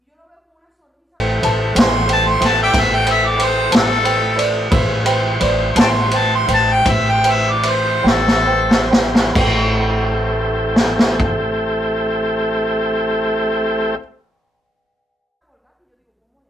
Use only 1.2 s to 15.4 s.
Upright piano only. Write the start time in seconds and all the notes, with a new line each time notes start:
Already playing: B4 C5 G5
1.43 B4 C5 A5
1.74 B4 C5 G5
2.07 B4 C5 G5
2.40 B4 C5 G5
2.73 B4 C5 G5
3.06 B4 C5 G5
3.37 B4 C5 G5
3.71 B4 C5 A5
4.04 B4 C5 G5
4.35 B4 C5 D5
4.71 B4 C5 E5
5.05 B4 C5 G5
5.40 B4 C5 D5
5.75 B4 C5 A5
6.11 B4 C5 G5
6.47 B4 C5 G5
6.85 B4 C5 G5
7.24 B4 C5 G5
7.63 B4 C5 E5
8.03 B4 C5 G5
8.45 B4 C5 G5
8.89 B4 C5 G5
9.32 B4 C5
9.39 G5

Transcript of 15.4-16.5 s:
colgada y yo digo, ¿cómo le